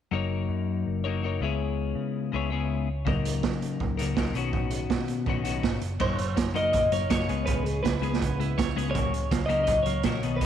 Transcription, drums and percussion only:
3.07 kick
3.25 closed hi-hat
3.43 kick, snare
3.62 closed hi-hat
3.80 kick
3.99 closed hi-hat
4.17 kick, snare
4.35 closed hi-hat
4.53 kick
4.71 closed hi-hat
4.90 kick, snare
5.08 closed hi-hat
5.26 kick
5.45 closed hi-hat
5.63 kick, snare
5.82 closed hi-hat
6.00 kick, crash
6.19 closed hi-hat
6.37 kick, snare, closed hi-hat
6.56 closed hi-hat
6.73 kick, closed hi-hat
6.92 closed hi-hat
7.10 kick, snare, closed hi-hat
7.29 closed hi-hat
7.47 kick, closed hi-hat
7.66 closed hi-hat
7.85 kick, snare, closed hi-hat
8.03 closed hi-hat
8.14 snare
8.22 kick, closed hi-hat
8.41 closed hi-hat
8.59 kick, snare, closed hi-hat
8.78 closed hi-hat
8.95 kick, closed hi-hat
9.14 closed hi-hat
9.31 kick, snare, closed hi-hat
9.50 closed hi-hat
9.67 kick, closed hi-hat
9.86 closed hi-hat
10.03 kick, snare, closed hi-hat
10.23 closed hi-hat
10.41 kick, closed hi-hat

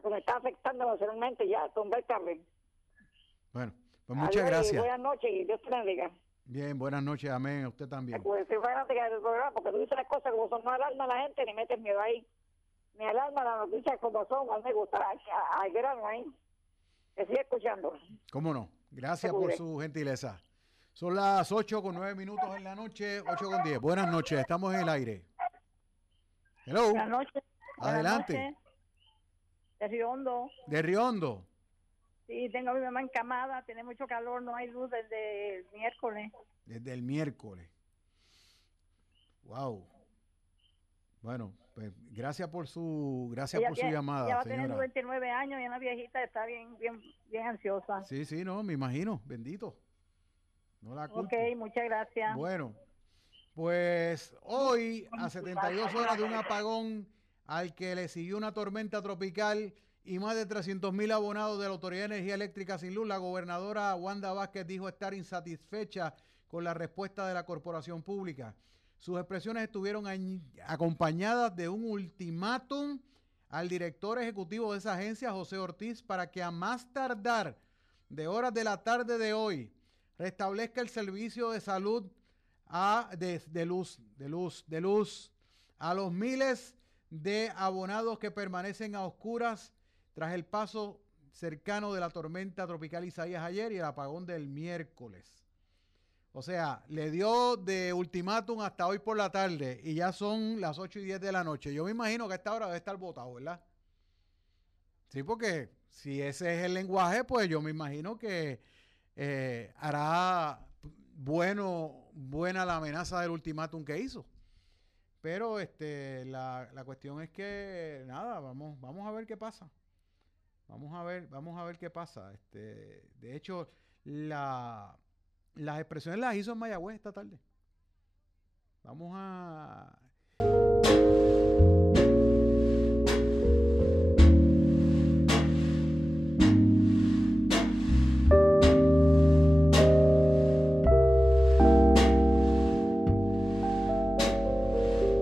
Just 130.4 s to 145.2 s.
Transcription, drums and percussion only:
130.83 brush sweep, snare, hi-hat pedal
131.95 brush sweep, snare
133.06 brush sweep, snare, hi-hat pedal
134.18 brush sweep, snare
135.28 brush sweep, snare, hi-hat pedal
136.40 brush sweep, snare
137.50 brush sweep, snare, hi-hat pedal
138.61 brush sweep, snare
139.73 brush sweep, snare, hi-hat pedal
140.84 brush sweep
141.95 brush sweep, snare, hi-hat pedal
143.07 brush sweep
144.19 brush sweep, snare, hi-hat pedal

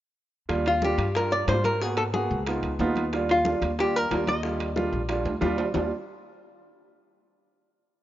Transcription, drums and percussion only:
0.49 high bongo, high conga, high timbale
0.66 high bongo, high conga, high timbale
0.82 high bongo, high conga, low timbale
0.98 high conga, high timbale
1.14 high bongo, high conga, high timbale
1.31 high conga
1.48 high bongo, low bongo, high conga, high timbale, low timbale
1.64 high bongo, high conga, high timbale
1.80 high bongo, high conga
1.97 high bongo, high conga, high timbale
2.14 high bongo, high conga, low timbale
2.30 high conga
2.46 high bongo, high conga, high timbale
2.63 high conga, high timbale
2.79 high bongo, low bongo, high conga, low timbale
2.96 high bongo, high conga, high timbale
3.13 high bongo, high conga, high timbale
3.29 high bongo, high conga, high timbale
3.45 high bongo, high conga, low timbale
3.62 high conga, high timbale
3.79 high bongo, high conga, high timbale
3.95 high conga
4.11 high bongo, low bongo, high conga, high timbale, low timbale
4.27 high bongo, high conga, high timbale
4.43 high bongo
4.60 high bongo, high conga, high timbale
4.76 high bongo, high conga, low timbale
4.93 high conga
5.09 high bongo, high conga, high timbale
5.26 high conga, high timbale
5.42 high bongo, low bongo, high conga, low timbale
5.58 high bongo, low timbale
5.74 low bongo, low conga, low timbale

